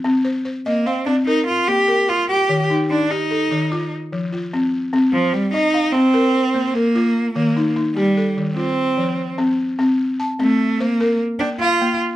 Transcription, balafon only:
\new Staff \with { instrumentName = "Balafon" } { \time 12/8 \key bes \major \tempo 4. = 99 << { r8 c''8 c''4 f''4 bes'4. bes'4. | r8 ees'8 ees'4 a'4 f'4. f'4. | r4 c''4 f''4 bes'4. bes'4. | r8 ees'8 ees'4 a'4 f'4. r4. |
r4 a''4. r8 bes'4. f''4. | } \\ { c'4 r8 ees''4 c'8 r4 bes4 f'4 | ees4 r8 g'4 ees8 r4 f4 c'4 | c'4 r8 ees''4 c'8 r4 bes4 f'4 | ees4 r8 g'4 ees8 r4 f4 c'4 |
c'4 r8 c'4 c''8 r4 bes4 bes4 | } >> }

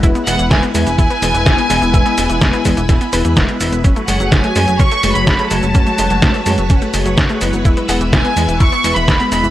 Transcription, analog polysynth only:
\new Staff \with { instrumentName = "Analog polysynth" } { \time 4/4 \key e \mixolydian \tempo 4 = 126 <gis b e' b'>8 <gis b e' b'>4 <gis b e' b'>16 r8. <gis b e' b'>8 r16 <gis b e' b'>16 <gis b e' b'>8~ | <gis b e' b'>8 <gis b e' b'>4 <gis b e' b'>16 r8. <gis b e' b'>16 <gis b e' b'>8. <gis b e' b'>8 | r8 <a fis' gis' cis''>4 <a fis' gis' cis''>16 r8. <a fis' gis' cis''>8 r16 <a fis' gis' cis''>16 <gis a fis' cis''>8~ | <gis a fis' cis''>8 <gis a fis' cis''>4 <a fis' gis' cis''>16 r8. <a fis' gis' cis''>8 r16 <a fis' gis' cis''>16 <gis b e' b'>8~ |
<gis b e' b'>8 <gis b e' b'>4 <gis b e' b'>16 r8. <gis b e' b'>8 r16 <gis b e' b'>16 <gis b e' b'>8 | }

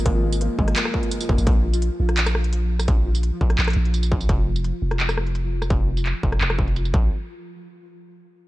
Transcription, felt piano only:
\new Staff \with { instrumentName = "Felt piano" } { \time 4/4 \key ges \lydian \tempo 4 = 170 bes8 bes8 bes8 aes8 bes8 bes'8 bes'8 bes8 | r1 | r1 | r1 |
r1 | r1 | }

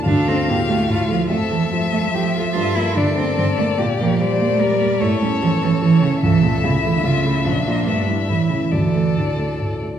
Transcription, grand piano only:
\new Staff \with { instrumentName = "Grand piano" } { \time 3/4 \key d \minor \tempo 4 = 146 d,8 a8 a,8 a8 a,8 a8 | f,8 a8 f8 a8 f8 a8 | g,8 bes8 d8 bes8 d8 bes8 | bes,8 bes8 g8 bes8 g8 bes8 |
a,8 cis'8 e8 cis'8 e8 cis'8 | cis,8 a8 cis8 a8 cis8 a8 | bes,,8 <d' f'>8 g,8 <d' e'>8 a,8 <cis' e'>8 | d,8 a8 a,8 a8 a,8 a8 | }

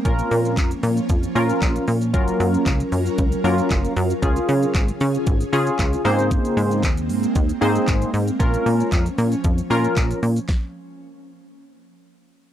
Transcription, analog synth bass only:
\new Staff \with { instrumentName = "Analog synth bass" } { \clef bass \time 4/4 \key bes \minor \tempo 4 = 115 bes,,8 bes,8 f,8 bes,8 f,8 bes,8 bes,,8 bes,8 | ges,,8 ges,8 des,8 ges,8 des,8 ges,8 ges,,8 ges,8 | des,8 des8 aes,,8 des8 aes,,8 des8 des,8 aes,8~ | aes,8 aes,8 ees,8 aes,8 ees,8 aes,8 aes,,8 aes,8 |
bes,,8 bes,8 f,8 bes,8 f,8 bes,8 bes,,8 bes,8 | r1 | }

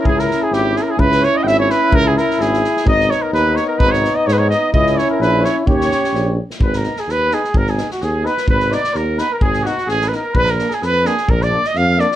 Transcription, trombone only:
\new Staff \with { instrumentName = "Trombone" } { \time 2/4 \tempo 4 = 128 e'2 | e'2~ | e'4. r8 | dis'2~ |
dis'2 | e'2 | g'4. r8 | r8 ees'8 r8 ees'8 |
r8 ees'8 r8 ees'8 | r8 ees'8 r8 ees'8 | r8 ees'8 r8 ees'8 | r8 d'8 r8 d'8 |
r8 d'8 r8 d'8 | }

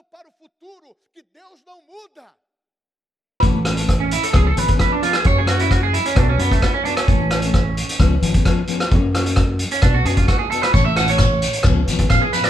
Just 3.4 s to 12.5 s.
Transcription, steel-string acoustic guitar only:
\new Staff \with { instrumentName = "Steel-string acoustic guitar" } { \time 4/4 \key a \major \tempo 4 = 132 <e a cis' a'>16 r16 <a cis' a'>16 <a cis' a'>16 r4 <eis b cis' gis'>16 r16 <eis b cis' gis'>16 <b cis' gis'>16 <eis b cis' gis'>16 r16 <eis b cis' gis'>16 r16 | <ais cis' fis'>16 r16 <ais cis' fis'>16 <cis' fis'>16 r4 <b d' fis'>16 r16 <b d' fis'>16 <d' fis'>16 <b d' fis'>16 r16 <b d' fis'>16 r16 | <e a cis' a'>16 r16 <e a cis' a'>16 <a cis' a'>16 r4 <eis b cis' gis'>16 r16 <eis b cis' gis'>16 <b cis' gis'>16 <eis b cis' gis'>16 r16 <eis b cis' gis'>16 r16 | <ais cis' fis'>16 r16 <ais cis' fis'>16 <cis' fis'>16 r4 <b d' fis'>16 r16 <b d' fis'>16 <d' fis'>16 <b d' fis'>16 r16 <b d' fis'>16 r16 |
<a cis' a'>16 r16 <e a cis' a'>16 <a cis' a'>16 r4 <eis b cis' gis'>16 r16 <eis b cis' gis'>16 <b cis' gis'>16 <eis b cis' gis'>16 r16 <eis b cis' gis'>16 r16 | }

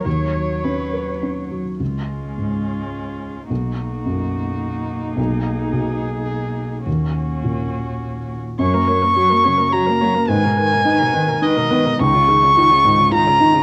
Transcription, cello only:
\new Staff \with { instrumentName = "Cello" } { \clef bass \time 3/4 \key des \mixolydian \tempo 4 = 106 fis2~ fis8. r16 | aes2. | ais2.~ | ais2. |
bes2~ bes8. r16 | ges16 bes16 ges16 bes16 ges16 bes16 ges16 bes16 ges16 bes16 ges16 bes16 | ees16 ces16 ees16 ces16 ees16 ces16 ees16 ces16 ees16 ces16 ees16 ces16 | ees16 des16 ees16 des16 ees16 des16 ees16 des16 ees16 des16 ees16 des16 | }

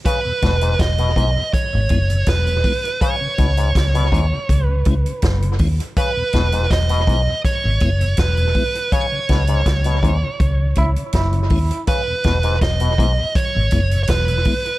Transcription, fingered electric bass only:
\new Staff \with { instrumentName = "Fingered electric bass" } { \clef bass \time 4/4 \key e \major \tempo 4 = 81 r8 e,,8 e,,8 b,,16 r8 gis,,16 fis,,8 e,,8 r8 | r8 cis,8 cis,8 dis,16 r16 cis,8 cis,16 r16 fis,,8 dis,16 r16 | r8 e,,8 e,,8 b,,16 r8 gis,,16 fis,,8 e,,8 r8 | r8 cis,8 cis,8 dis,16 r16 cis,8 cis,16 r16 fis,,8 dis,16 r16 |
r8 e,,8 e,,8 b,,16 r8 gis,,16 fis,,8 e,,8 r8 | }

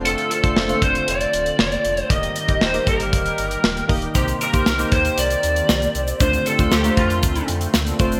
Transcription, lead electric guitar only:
\new Staff \with { instrumentName = "Lead electric guitar" } { \time 4/4 \key d \phrygian \tempo 4 = 117 a'8 a'4 c''8 d''4 d''4 | ees''4 c''8 bes'2 r8 | g'8 bes'4 c''8 d''2 | c''8 a'8 g'8 f'4 r4. | }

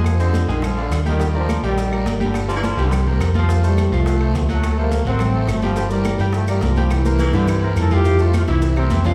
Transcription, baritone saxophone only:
\new Staff \with { instrumentName = "Baritone saxophone" } { \clef bass \time 4/4 \key f \major \tempo 4 = 210 r8 d4 ees8 \tuplet 3/2 { f4 d8~ } d16 r8. | r1 | r8 f16 e16 f8. d16 c4~ c16 r8. | r1 |
r1 | r1 | r4 e8 d8 c4 bes,4 | r1 | }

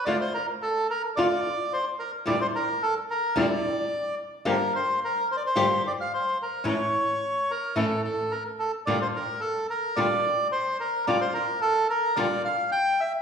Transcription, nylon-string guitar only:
\new Staff \with { instrumentName = "Nylon-string guitar" } { \clef bass \time 4/4 \key d \minor \tempo 4 = 109 <d a d' f'>8 r4. <d a d' f'>8 r4. | <e, bes, d g d' e'>8 r4. <e, bes, d g d' e'>8 r4. | <g, d f bes d' g'>8 r4. <g, d f bes d' g'>8 r4. | <a, e a cis' e'>8 r4. <a, e a cis' e'>8 r4. |
<bes, d g d' f'>8 r4. <bes, d g d' f'>8 r4. | <bes, d g d' f'>8 r4. <bes, d g d' f'>8 r4. | }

